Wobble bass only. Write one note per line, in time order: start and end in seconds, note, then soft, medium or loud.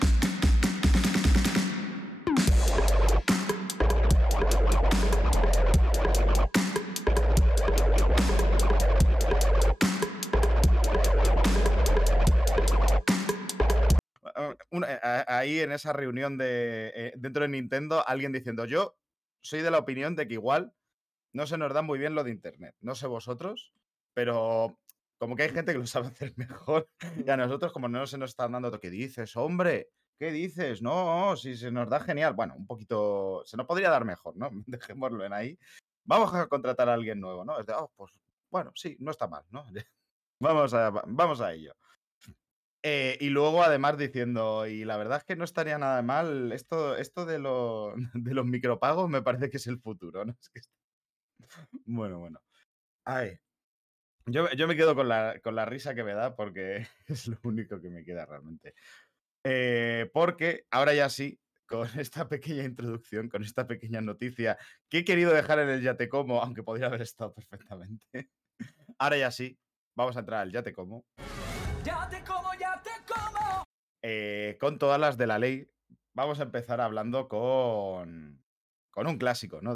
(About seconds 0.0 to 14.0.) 2.47 2.77 G1 loud
2.78 3.17 G1 loud
3.80 4.09 A1 loud
4.11 4.40 G1 loud
4.42 4.81 G1 loud
4.82 5.21 G1 medium
5.23 5.31 A#1 loud
5.33 5.72 F1 loud
5.74 6.03 G1 loud
6.05 6.44 G1 loud
7.07 7.36 A1 loud
7.37 7.66 G1 medium
7.68 8.07 G1 loud
8.09 8.28 A#1 loud
8.29 8.38 G1 loud
8.39 8.78 G1 loud
8.80 8.99 G1 medium
9.00 9.30 G1 loud
9.31 9.70 G1 loud
10.33 10.62 A1 loud
10.64 10.93 G1 loud
10.95 11.34 G1 loud
11.35 11.75 G1 loud
11.76 11.85 A#1 medium
11.86 12.25 F1 loud
12.27 12.56 G1 loud
12.58 12.97 G1 loud
13.60 13.89 A1 loud
13.90 13.99 G1 loud